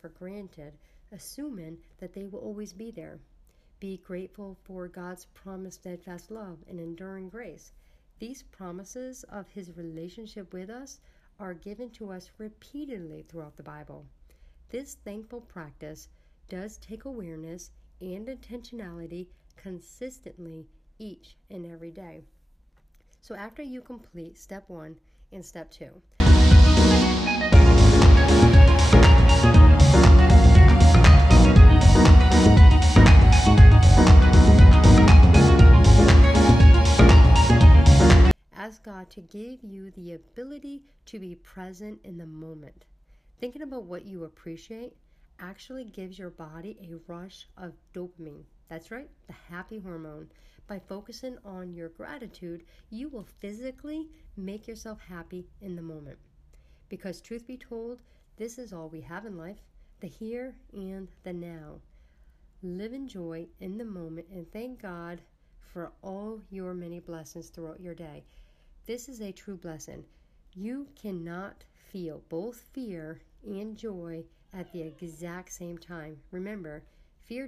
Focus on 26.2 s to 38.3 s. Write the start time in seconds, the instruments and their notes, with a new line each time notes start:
Already playing: violin section G#4 F#5, riser
26.26 grand piano F#3 B3 D#4, kick, open hi-hat
26.40 open hi-hat
26.51 clean electric guitar B4, kick, closed hi-hat
26.66 clean electric guitar D#4, closed hi-hat
26.77 grand piano F#3 A#3 B3 D#4, open hi-hat
26.91 clean electric guitar G#4, closed hi-hat
27.02 clean electric guitar F#4
27.27 clean electric guitar G#5
27.41 clean electric guitar D#5
27.52 picked electric bass A#1, grand piano G#3 A#3 C#4 F4, violin section C#4 A#4 G#5, clean electric guitar A#4, kick, closed hi-hat, downlifter
27.66 clean electric guitar F4
27.78 picked electric bass G#1, open hi-hat
27.92 grand piano G#3 A#3 C#4 F4
28.03 kick, clap, closed hi-hat
28.17 clean electric guitar C#5, closed hi-hat
28.28 grand piano G#3 A#3 C#4 F4, open hi-hat
28.42 picked electric bass A#2, closed hi-hat
28.53 clean electric guitar C#5, kick, closed hi-hat
28.68 clean electric guitar F4, closed hi-hat
28.79 open hi-hat
28.92 picked electric bass A#1, grand piano G#3 A#3 C#4 F4, clean electric guitar A#4, cross-stick, closed hi-hat
29.04 clean electric guitar A#5, kick, clap, closed hi-hat
29.18 picked electric bass A#1, closed hi-hat
29.29 clean electric guitar A#5, open hi-hat
29.43 picked electric bass A#2, clean electric guitar G#4, closed hi-hat
29.54 picked electric bass D#2, clean electric guitar D#4, violin section F5, kick, closed hi-hat
29.69 clean electric guitar A#3
29.80 picked electric bass C#2, open hi-hat
29.93 grand piano F#3 A#3 C#4 F4
30.04 kick, clap
30.19 clean electric guitar F#4, closed hi-hat
30.29 grand piano F#3 A#3 C#4 F5, kick, open hi-hat
30.44 picked electric bass A#1, open hi-hat
30.55 picked electric bass C#2, clean electric guitar F#4, kick, closed hi-hat
30.69 clean electric guitar A#3, clap, closed hi-hat
30.80 picked electric bass D#2, open hi-hat
30.94 picked electric bass A#1, clean electric guitar F4, cross-stick, closed hi-hat
31.05 picked electric bass C#2, clean electric guitar D#5, kick, clap, closed hi-hat
31.20 closed hi-hat
31.30 picked electric bass A#1, grand piano F#3 A#3 B3 D#4, clean electric guitar D#5, open hi-hat
31.45 clean electric guitar C#4, closed hi-hat
31.56 picked electric bass G#1, clean electric guitar G#4, violin section F#5 A#5, kick, closed hi-hat
31.70 clean electric guitar D#4
31.81 picked electric bass F#1, open hi-hat
31.95 grand piano F#3 A#3 B3 D#4
32.06 kick, clap, closed hi-hat
32.21 clean electric guitar B4, closed hi-hat
32.31 grand piano F#3 A#3 B3 D#4, open hi-hat
32.46 picked electric bass G#2, closed hi-hat
32.57 clean electric guitar B4, kick, closed hi-hat
32.71 clean electric guitar D#4, closed hi-hat
32.82 open hi-hat
32.96 picked electric bass G#1, grand piano F#3 A#3 B3 D#4, clean electric guitar A#4, cross-stick, closed hi-hat
33.07 clean electric guitar G#5, kick, clap, closed hi-hat
33.21 picked electric bass G#1, closed hi-hat
33.32 clean electric guitar G#5, open hi-hat
33.46 picked electric bass G#2, clean electric guitar F#4, closed hi-hat
33.57 picked electric bass G#1, clean electric guitar G#4, violin section G#4, kick, closed hi-hat
33.72 clean electric guitar D#4, closed hi-hat
33.83 picked electric bass F#1, open hi-hat
33.97 grand piano F#3 A#3 B3 D#4
34.08 kick, clap, closed hi-hat
34.22 clean electric guitar B4, closed hi-hat
34.33 grand piano F#3 B3 D#4, kick, open hi-hat
34.47 picked electric bass G#2, open hi-hat
34.59 picked electric bass F#1, clean electric guitar B4, kick, closed hi-hat
34.72 clean electric guitar D#4, clap, closed hi-hat
34.83 picked electric bass G#1, grand piano F#3 A#3 B3 D#4, open hi-hat
34.98 picked electric bass G#2, clean electric guitar A#4, cross-stick
35.08 clean electric guitar G#5, kick, clap, closed hi-hat
35.23 picked electric bass F2, closed hi-hat
35.33 picked electric bass C#2, grand piano G#3 A#3 C#4 F4, clean electric guitar G#5, open hi-hat
35.48 clean electric guitar F#4, closed hi-hat
35.59 picked electric bass A#1, violin section C#4 A#4 G#5, clean electric guitar A#4, kick, closed hi-hat
35.73 clean electric guitar F4
35.84 picked electric bass G#1, open hi-hat
35.98 grand piano G#3 A#3 C#4 F4
36.09 kick, clap, closed hi-hat
36.24 clean electric guitar C#5, closed hi-hat
36.34 grand piano G#3 A#3 C#4 F4, open hi-hat
36.49 picked electric bass A#2, closed hi-hat
36.60 clean electric guitar C#5, kick, closed hi-hat
36.74 clean electric guitar F4, closed hi-hat
36.85 open hi-hat
36.99 picked electric bass A#1, grand piano G#3 A#3 C#4 F4, clean electric guitar A#4, cross-stick, closed hi-hat
37.10 clean electric guitar A#5, kick, clap, closed hi-hat
37.24 picked electric bass A#1, closed hi-hat
37.36 clean electric guitar A#5, open hi-hat
37.49 picked electric bass A#2, clean electric guitar G#4, closed hi-hat
37.61 picked electric bass D#2, clean electric guitar D#4, violin section F5, kick, closed hi-hat
37.75 clean electric guitar A#3
37.86 picked electric bass C#2, open hi-hat
37.99 grand piano F#3 A#3 C#4 F4
38.11 kick, clap, closed hi-hat
38.25 clean electric guitar F#4, closed hi-hat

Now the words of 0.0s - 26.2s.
for granted, assuming that they will always be there? Be grateful for God's promised steadfast love and enduring grace. These promises of His relationship with us are given to us repeatedly throughout the Bible. This thankful practice does take awareness and intentionality consistently each and every day. So after you complete step one and step two,